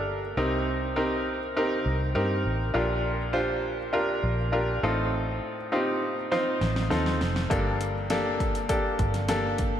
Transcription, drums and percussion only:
6.32 snare soft
6.61 snare medium
6.76 snare medium
6.91 snare medium
7.06 snare medium
7.21 snare medium
7.36 snare medium
7.51 kick medium
7.51 closed hi-hat medium
7.81 closed hi-hat medium
8.10 snare medium
8.10 closed hi-hat medium
8.40 kick medium
8.40 closed hi-hat medium
8.55 closed hi-hat soft
8.69 kick medium
8.69 closed hi-hat medium
8.99 kick medium
8.99 closed hi-hat medium
9.14 snare soft
9.14 closed hi-hat soft
9.29 snare medium
9.29 closed hi-hat medium
9.58 kick medium
9.58 closed hi-hat medium

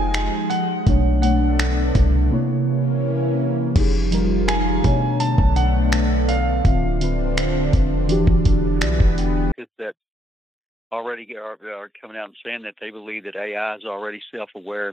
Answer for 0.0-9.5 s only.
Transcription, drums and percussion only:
0.14 finger snap loud
0.14 closed hi-hat medium
0.51 closed hi-hat medium
0.87 kick loud
0.87 closed hi-hat medium
1.23 closed hi-hat medium
1.59 finger snap loud
1.59 closed hi-hat medium
1.95 kick medium
1.95 closed hi-hat medium
3.76 kick loud
3.76 closed hi-hat medium
3.76 crash medium
4.12 closed hi-hat medium
4.48 finger snap loud
4.48 closed hi-hat medium
4.84 kick medium
4.84 closed hi-hat medium
5.20 closed hi-hat medium
5.38 kick medium
5.56 closed hi-hat medium
5.92 finger snap loud
5.92 closed hi-hat medium
6.29 closed hi-hat medium
6.65 kick loud
6.65 closed hi-hat medium
7.01 closed hi-hat medium
7.37 finger snap loud
7.37 closed hi-hat medium
7.73 kick medium
7.73 closed hi-hat medium
8.09 closed hi-hat medium
8.27 kick loud
8.45 kick medium
8.45 closed hi-hat medium
8.81 finger snap loud
8.81 closed hi-hat medium
9.00 kick medium
9.18 closed hi-hat medium

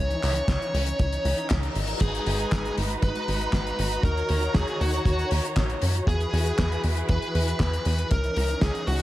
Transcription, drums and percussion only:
0.11 closed hi-hat medium
0.23 clap medium
0.23 open hi-hat loud
0.35 closed hi-hat medium
0.48 kick loud
0.48 snare loud
0.48 clap loud
0.48 closed hi-hat loud
0.62 closed hi-hat medium
0.75 open hi-hat loud
0.86 closed hi-hat medium
0.99 kick loud
0.99 closed hi-hat loud
1.13 closed hi-hat medium
1.25 open hi-hat loud
1.38 closed hi-hat medium
1.50 kick loud
1.50 snare loud
1.50 clap loud
1.50 closed hi-hat loud
1.63 closed hi-hat medium
1.75 open hi-hat loud
1.88 closed hi-hat medium
2.00 kick loud
2.00 closed hi-hat loud
2.00 crash medium
2.15 closed hi-hat medium
2.26 open hi-hat loud
2.39 closed hi-hat medium
2.52 kick loud
2.52 snare loud
2.52 clap medium
2.52 closed hi-hat loud
2.65 closed hi-hat medium
2.77 open hi-hat loud
2.90 closed hi-hat medium
3.02 kick loud
3.02 closed hi-hat loud
3.15 closed hi-hat medium
3.28 open hi-hat loud
3.41 closed hi-hat medium
3.53 kick loud
3.53 snare loud
3.53 clap loud
3.53 closed hi-hat loud
3.67 closed hi-hat medium
3.79 open hi-hat loud
3.92 closed hi-hat medium
4.03 kick loud
4.03 closed hi-hat loud
4.17 closed hi-hat soft
4.29 open hi-hat loud
4.43 closed hi-hat medium
4.54 kick loud
4.54 snare loud
4.54 clap loud
4.54 closed hi-hat loud
4.67 closed hi-hat medium
4.81 open hi-hat loud
4.94 closed hi-hat medium
5.06 kick loud
5.06 closed hi-hat medium
5.19 closed hi-hat medium
5.31 open hi-hat loud
5.45 closed hi-hat medium
5.56 kick loud
5.56 snare loud
5.56 clap loud
5.56 closed hi-hat loud
5.70 closed hi-hat medium
5.82 open hi-hat loud
5.95 closed hi-hat medium
6.07 kick loud
6.07 closed hi-hat loud
6.20 closed hi-hat medium
6.34 open hi-hat loud
6.46 closed hi-hat medium
6.58 kick loud
6.58 snare loud
6.58 clap medium
6.58 closed hi-hat loud
6.72 closed hi-hat medium
6.84 open hi-hat loud
6.97 closed hi-hat medium
7.09 kick loud
7.09 closed hi-hat loud
7.22 closed hi-hat medium
7.35 open hi-hat loud
7.48 closed hi-hat medium
7.60 kick loud
7.60 snare loud
7.60 clap loud
7.60 closed hi-hat medium
7.73 closed hi-hat medium
7.85 open hi-hat loud
7.99 closed hi-hat medium
8.11 kick loud
8.11 closed hi-hat medium
8.24 closed hi-hat medium
8.36 open hi-hat loud
8.48 closed hi-hat medium
8.61 kick loud
8.61 snare loud
8.61 clap medium
8.61 closed hi-hat medium
8.75 closed hi-hat soft
8.87 open hi-hat loud

